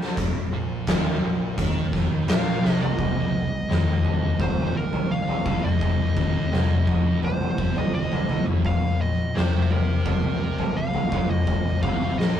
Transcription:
0.01 snare
0.17 kick, closed hi-hat
0.52 picked electric bass A#1, distorted electric guitar A#2
0.87 picked electric bass D#2, distorted electric guitar D#3, kick, snare, closed hi-hat
1.23 picked electric bass A#1, distorted electric guitar A#2
1.57 picked electric bass D#2, distorted electric guitar D#3, kick, closed hi-hat
1.93 kick, snare
2.28 picked electric bass A#1, distorted electric guitar A#2, lead electric guitar F5, snare, closed hi-hat
2.63 picked electric bass C2, distorted electric guitar C3, snare
2.81 lead electric guitar D#5, floor tom
2.98 picked electric bass C1, distorted electric guitar C2, kick, floor tom
3.34 picked electric bass C1, distorted electric guitar C2
3.68 picked electric bass D#1, distorted electric guitar D#2, snare, mid tom
3.87 mid tom
4.05 floor tom
4.39 lead electric guitar C5, kick, floor tom
4.58 floor tom
4.77 lead electric guitar A#4
4.93 floor tom
5.12 lead electric guitar F5
5.28 floor tom
5.45 picked electric bass C1, distorted electric guitar C2, kick, floor tom
5.64 lead electric guitar D#5, mid tom
5.81 kick, floor tom
6.16 picked electric bass D#1, distorted electric guitar D#2, kick
6.51 picked electric bass C1, distorted electric guitar C2, snare, mid tom
6.69 mid tom
6.87 picked electric bass F1, distorted electric guitar F2, kick, floor tom
7.23 lead electric guitar C5, floor tom
7.41 floor tom
7.58 picked electric bass D#1, distorted electric guitar D#2, kick
7.76 lead electric guitar D#5, floor tom
7.95 lead electric guitar D#5
8.12 floor tom
8.29 floor tom
8.47 mid tom
8.64 picked electric bass A#1, distorted electric guitar A#2, lead electric guitar F5, kick, floor tom
8.99 picked electric bass A#1, distorted electric guitar A#2, lead electric guitar D#5
9.34 picked electric bass C2, distorted electric guitar C3, lead electric guitar C5, snare, mid tom
9.53 mid tom
9.71 lead electric guitar A#4, floor tom
10.05 kick, floor tom
10.23 floor tom
10.59 floor tom
10.77 lead electric guitar F5
10.94 floor tom
11.12 picked electric bass A#1, distorted electric guitar A#2, kick, floor tom
11.29 lead electric guitar D#5, mid tom
11.47 kick, floor tom
11.82 picked electric bass C2, distorted electric guitar C3, lead electric guitar F5, kick, floor tom
12.18 picked electric bass A#1, distorted electric guitar A#2, lead electric guitar D#5, snare

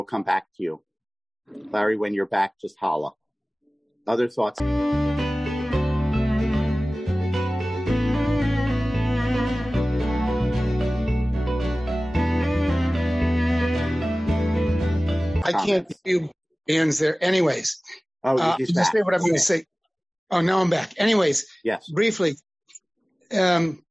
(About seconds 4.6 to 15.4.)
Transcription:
Already playing: fingered electric bass B1, steel-string acoustic guitar B3 D4 G4 B4, reed electric piano B3 G4 D5
4.65 cello D4
4.77 steel-string acoustic guitar D4 G4 B4
4.90 fingered electric bass D2, steel-string acoustic guitar B3 D4 G4 B4
5.03 steel-string acoustic guitar D4 G4 B4
5.17 steel-string acoustic guitar B3 D4 G4 B4, cello B3, clean electric guitar B4
5.44 steel-string acoustic guitar B3 D4 G4 B4, clean electric guitar A4
5.57 steel-string acoustic guitar D4 G4 B4
5.70 fingered electric bass D2, steel-string acoustic guitar D3 C4 F#4 A4, cello A3, reed electric piano C4 F#4, clean electric guitar C5
5.75 reed electric piano D5
6.11 fingered electric bass C2, steel-string acoustic guitar C4 F#4 A4, clean electric guitar E5
6.38 steel-string acoustic guitar D3 C4 F#4 A4
6.51 fingered electric bass D2, steel-string acoustic guitar D3 C4 F#4 A4, clean electric guitar D5
6.65 steel-string acoustic guitar C4 F#4 A4
6.92 steel-string acoustic guitar C4 F#4 A4
7.05 fingered electric bass F#2, steel-string acoustic guitar D3 C4 F#4 A4
7.20 steel-string acoustic guitar C4 F#4 A4
7.32 steel-string acoustic guitar D3 C4 F#4 A4, clean electric guitar B4
7.59 steel-string acoustic guitar D3 C4 F#4 A4, clean electric guitar A4
7.72 steel-string acoustic guitar C4 F#4 A4
7.85 fingered electric bass A1, steel-string acoustic guitar A2 E3 B3 C#4 E4, reed electric piano A3 C#4 E4, cello B3, clean electric guitar A4
7.90 reed electric piano B4
8.13 steel-string acoustic guitar E3 B3 C#4 E4, cello D4, clean electric guitar B4
8.26 fingered electric bass A1, steel-string acoustic guitar B3 C#4 E4
8.40 fingered electric bass A1, steel-string acoustic guitar A2 E3 B3 C#4 E4, cello C#4
8.53 steel-string acoustic guitar B3 C#4 E4
8.66 steel-string acoustic guitar E3 B3 C#4 E4, cello B3, clean electric guitar C#5
8.79 steel-string acoustic guitar B3 C#4 E4
8.94 fingered electric bass A1, clean electric guitar A4
9.19 steel-string acoustic guitar E3 B3 C#4 E4
9.32 steel-string acoustic guitar B3 C#4 E4, clean electric guitar B4
9.45 steel-string acoustic guitar A2 E3 B3 C#4 E4, clean electric guitar C#5
9.59 steel-string acoustic guitar B3 C#4 E4
9.72 fingered electric bass B1, steel-string acoustic guitar F#3 A3 D4 F#4, reed electric piano A3 D4 F#4, cello A3, clean electric guitar D5
9.76 reed electric piano B4
9.99 steel-string acoustic guitar B2 F#3 A3 D4 F#4, clean electric guitar A4
10.25 steel-string acoustic guitar F#3 A3 D4 F#4, clean electric guitar B4
10.39 fingered electric bass B1, steel-string acoustic guitar A3 D4 F#4
10.52 fingered electric bass B1, steel-string acoustic guitar B2 F#3 A3 D4 F#4
10.66 steel-string acoustic guitar A3 D4 F#4
10.79 steel-string acoustic guitar F#3 A3 D4 F#4, clean electric guitar D5
10.92 steel-string acoustic guitar A3 D4 F#4
11.08 fingered electric bass B1, clean electric guitar A4
11.33 steel-string acoustic guitar F#3 A3 D4 F#4
11.46 steel-string acoustic guitar A3 D4 F#4, clean electric guitar B4
11.60 steel-string acoustic guitar B2 F#3 A3 D4 F#4, clean electric guitar D5
11.73 steel-string acoustic guitar A3 D4 F#4
11.87 steel-string acoustic guitar F#3 A3 D4 F#4, clean electric guitar E5
12.12 steel-string acoustic guitar E2 B2 E3 G3 D4 E4, fingered electric bass E2, reed electric piano G3 D4 E4 B4, cello B3, clean electric guitar A4
12.40 steel-string acoustic guitar E3 G3 D4 E4, cello D4, clean electric guitar B4
12.53 fingered electric bass E2, steel-string acoustic guitar E3 G3 D4 E4
12.66 steel-string acoustic guitar E2 B2 E3 G3 D4 E4, fingered electric bass E2, cello C4
12.80 steel-string acoustic guitar E3 G3 D4 E4
12.93 steel-string acoustic guitar E3 G3 D4 E4, cello B3, clean electric guitar D5
13.06 steel-string acoustic guitar E3 G3 D4 E4
13.22 fingered electric bass E2, clean electric guitar A4
13.46 steel-string acoustic guitar E3 G3 D4 E4
13.60 steel-string acoustic guitar E3 G3 D4 E4, clean electric guitar B4
13.73 steel-string acoustic guitar E2 B2 E3 G3 D4 E4, clean electric guitar D5
14.00 steel-string acoustic guitar E3 G3 D4 E4, cello A3, clean electric guitar E5
14.26 steel-string acoustic guitar E2 B2 E3 G3 D4 E4, fingered electric bass E2, reed electric piano G3 D4 E4, clean electric guitar A4
14.30 reed electric piano A4
14.37 reed electric piano B4
14.53 steel-string acoustic guitar E3 G3 D4 E4, clean electric guitar B4
14.66 fingered electric bass E2, steel-string acoustic guitar E3 G3 D4 E4
14.79 steel-string acoustic guitar E2 B2 E3 G3 D4 E4, fingered electric bass E2
14.92 steel-string acoustic guitar E3 G3 D4 E4
15.06 steel-string acoustic guitar E3 G3 D4 E4, clean electric guitar D5
15.19 steel-string acoustic guitar E3 G3 D4 E4
15.34 fingered electric bass E2, clean electric guitar A4

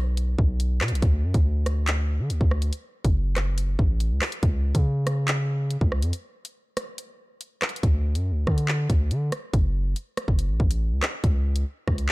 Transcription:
Already playing: 808-style bass B1
0.17 closed hi-hat
0.39 808-style bass B1, kick
0.60 closed hi-hat
0.81 808-style bass B2, cross-stick, clap, closed hi-hat
0.88 808-style bass B1, closed hi-hat
0.95 closed hi-hat
1.02 808-style bass D2, kick, closed hi-hat
1.24 808-style bass F#2
1.34 808-style bass D2, kick, closed hi-hat
1.66 cross-stick, closed hi-hat
1.87 clap, closed hi-hat
2.19 808-style bass D3
2.30 808-style bass D2, closed hi-hat
2.41 808-style bass D2, kick
2.51 cross-stick
2.62 closed hi-hat
2.73 closed hi-hat
3.05 808-style bass F#1, kick, closed hi-hat
3.36 cross-stick, clap, closed hi-hat
3.58 closed hi-hat
3.79 808-style bass A1, kick
4.00 closed hi-hat
4.11 808-style bass C#2
4.22 cross-stick, clap, open hi-hat
4.32 closed hi-hat
4.43 808-style bass C#2, kick, closed hi-hat
4.75 808-style bass C#3, kick, closed hi-hat
5.07 cross-stick, closed hi-hat
5.28 clap, closed hi-hat
5.71 closed hi-hat
5.81 808-style bass C#2, kick
5.92 cross-stick
6.02 808-style bass F2, closed hi-hat
6.13 closed hi-hat
6.45 closed hi-hat
6.77 cross-stick, closed hi-hat
6.98 closed hi-hat
7.41 closed hi-hat
7.62 cross-stick, clap, closed hi-hat
7.69 closed hi-hat
7.76 closed hi-hat
7.83 808-style bass D2, kick, closed hi-hat
8.15 808-style bass F#2, closed hi-hat
8.31 808-style bass D2
8.47 808-style bass D3, kick, cross-stick
8.58 closed hi-hat
8.68 clap
8.90 808-style bass D2, kick, closed hi-hat
9.11 808-style bass D3, closed hi-hat
9.32 cross-stick, closed hi-hat
9.54 808-style bass F#1, kick, closed hi-hat
9.96 closed hi-hat
10.17 cross-stick, closed hi-hat
10.28 808-style bass F#1, kick
10.39 closed hi-hat
10.49 808-style bass A1
10.60 808-style bass A1, kick
10.71 closed hi-hat
10.92 808-style bass C#2
11.02 cross-stick, clap, closed hi-hat
11.24 808-style bass C#2, kick, closed hi-hat
11.56 closed hi-hat
11.88 808-style bass C#2, kick, cross-stick
11.98 closed hi-hat

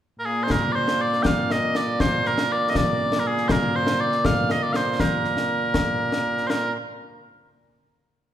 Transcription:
0.19 bagpipes A#2 A#3 A#4
0.25 bagpipes G#4
0.43 bagpipes C5
0.50 bagpipes A#4, concert bass drum, snare
0.72 bagpipes C5 D5
0.88 snare
1.01 bagpipes D5
1.13 snare
1.23 bagpipes F5 G5, concert bass drum, snare
1.50 bagpipes D#5, snare
1.75 bagpipes D5, snare
2.00 bagpipes C5, concert bass drum, snare
2.26 bagpipes A#4, snare
2.38 snare
2.52 bagpipes D5
2.70 bagpipes D#5
2.75 bagpipes D5, concert bass drum, snare
3.12 snare
3.19 bagpipes A#4
3.27 bagpipes G#4
3.37 snare
3.48 bagpipes A#4 C5, concert bass drum, snare
3.76 bagpipes C5
3.87 snare
4.01 bagpipes D5
4.12 snare
4.25 bagpipes F5, concert bass drum, snare
4.50 bagpipes D#5, snare
4.63 bagpipes D5
4.73 bagpipes C5 F5, snare
5.00 bagpipes A#4, concert bass drum, snare
5.24 snare
5.37 snare
5.74 concert bass drum, snare
6.12 snare
6.38 snare
6.47 bagpipes A#4 C5, snare

